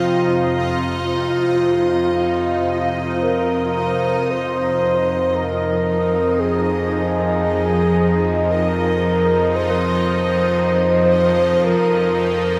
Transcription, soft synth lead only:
0.00 3.19 F4 loud
3.23 4.32 A#4 medium
4.31 5.36 C5 loud
5.35 6.41 A#4 loud
6.39 8.52 G#4 loud
8.50 9.57 A#4 loud
9.55 11.66 C5 loud
11.65 12.60 A#4 medium

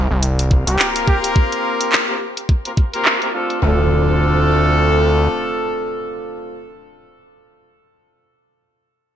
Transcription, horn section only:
0.51 2.05 A#3 loud
0.51 2.05 C4 loud
0.51 2.05 F4 medium
0.51 2.05 G4 medium
0.51 2.05 A#4 loud
2.09 2.15 A#3 medium
2.09 2.15 C4 medium
2.09 2.15 F4 medium
2.09 2.15 G4 medium
2.09 2.15 A#4 medium
2.65 2.71 A#3 medium
2.65 2.71 C4 medium
2.65 2.71 F4 medium
2.65 2.71 G4 medium
2.65 2.71 A#4 medium
2.94 3.18 A#3 medium
2.94 3.18 C4 medium
2.94 3.18 F4 medium
2.94 3.18 G4 medium
2.94 3.18 A#4 loud
3.22 3.28 A#3 medium
3.22 3.28 C4 medium
3.22 3.28 F4 medium
3.22 3.28 G4 medium
3.22 3.28 A#4 medium
3.34 3.61 A3 medium
3.34 3.61 C4 medium
3.34 3.61 D4 medium
3.34 3.61 F4 medium
3.34 3.61 A4 medium
3.62 6.64 A3 medium
3.62 6.64 C4 medium
3.62 6.64 D4 medium
3.62 6.64 F4 medium
3.62 6.64 A4 loud

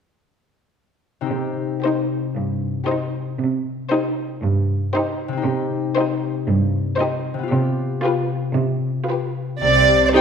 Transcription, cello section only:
1.30 1.72 C3 soft
2.36 2.77 G2 soft
3.39 3.80 C3 soft
4.42 4.83 G2 soft
5.45 5.86 C3 medium
6.48 6.88 G2 medium
7.51 7.92 C3 medium
8.55 8.97 C3 soft
9.61 10.05 C3 soft

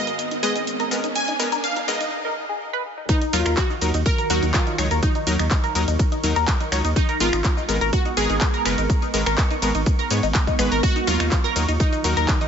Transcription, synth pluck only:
0.00 0.40 D#5 loud
0.43 1.18 D#5 loud
1.16 1.65 G#5 loud
1.64 1.89 F5 loud
1.88 2.13 D#5 loud
3.09 3.34 D#4 loud
3.33 3.56 F4 loud
3.57 4.07 F#4 loud
4.06 4.31 A#4 loud
4.30 4.55 F#4 loud
4.54 4.99 F4 loud
5.03 6.44 D#4 medium
6.96 7.07 D#4 medium
7.20 7.89 F4 loud
7.93 8.18 F#4 loud
8.17 8.67 G#4 loud
8.65 9.58 A#4 loud
10.83 11.06 F#4 loud
11.07 11.82 F4 loud
11.80 12.47 D#4 medium

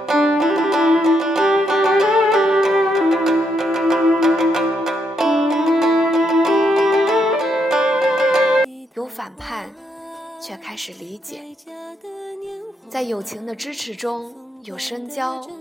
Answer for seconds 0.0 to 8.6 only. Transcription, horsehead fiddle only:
0.10 0.43 D4 medium
0.41 0.51 E4 medium
0.50 0.58 G4 medium
0.57 0.65 E4 medium
0.63 0.74 G4 medium
0.72 1.05 E4 loud
1.38 1.67 G4 medium
1.69 2.04 G4 medium
2.03 2.36 A4 medium
2.35 3.02 G4 medium
3.00 3.30 E4 medium
3.32 4.85 E4 medium
5.21 5.53 D4 medium
5.52 6.49 E4 medium
6.47 7.10 G4 medium
7.09 7.34 A4 medium
7.33 7.42 D5 medium
7.41 8.64 C5 medium

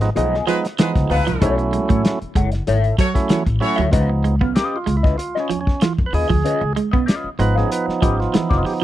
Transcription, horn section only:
0.47 0.58 G#3 medium
0.47 0.58 F4 medium
0.47 0.58 B4 loud
0.79 0.90 G#3 medium
0.79 0.90 F4 medium
0.79 0.90 B4 medium
1.11 1.51 F#3 loud
1.11 1.51 E4 loud
1.11 1.51 B4 loud
2.99 3.10 A3 medium
2.99 3.10 F#4 medium
2.99 3.10 C#5 loud
3.30 3.41 A3 medium
3.30 3.41 F#4 medium
3.30 3.41 C#5 medium
3.62 3.82 A3 medium
3.62 3.82 F#4 loud
3.62 3.82 C#5 loud

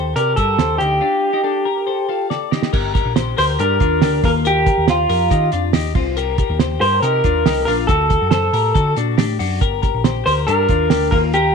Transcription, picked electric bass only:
0.00 0.13 D#2 medium
0.16 0.34 C3 medium
0.38 0.56 G2 medium
0.59 0.77 D#2 medium
0.81 0.99 D2 medium
2.73 3.01 G1 loud
3.05 3.33 A#1 medium
3.38 3.56 D2 medium
3.60 3.78 G2 loud
3.81 3.99 D#2 medium
4.02 4.20 D2 loud
4.24 4.69 D#2 loud
4.78 5.05 D#2 medium
5.10 5.28 F2 loud
5.31 5.49 D#3 loud
5.53 5.71 F2 loud
5.74 5.92 D#2 loud
5.95 6.41 C2 loud
6.50 6.77 D#2 loud
6.81 6.99 G2 loud
7.03 7.21 C3 loud
7.25 7.43 D#2 medium
7.45 7.64 C2 loud
7.67 7.86 A#1 loud
7.89 8.16 D2 loud
8.22 8.49 F#2 medium
8.53 8.72 A2 medium
8.76 8.94 D3 loud
8.97 9.15 A#2 medium
9.19 9.37 A2 loud
9.40 9.58 F#2 medium
9.62 9.89 G1 loud
9.94 10.22 A#1 medium
10.26 10.44 D2 loud
10.48 10.66 G2 loud
10.69 10.88 D#2 medium
10.91 11.09 D2 loud
11.12 11.54 D#2 loud

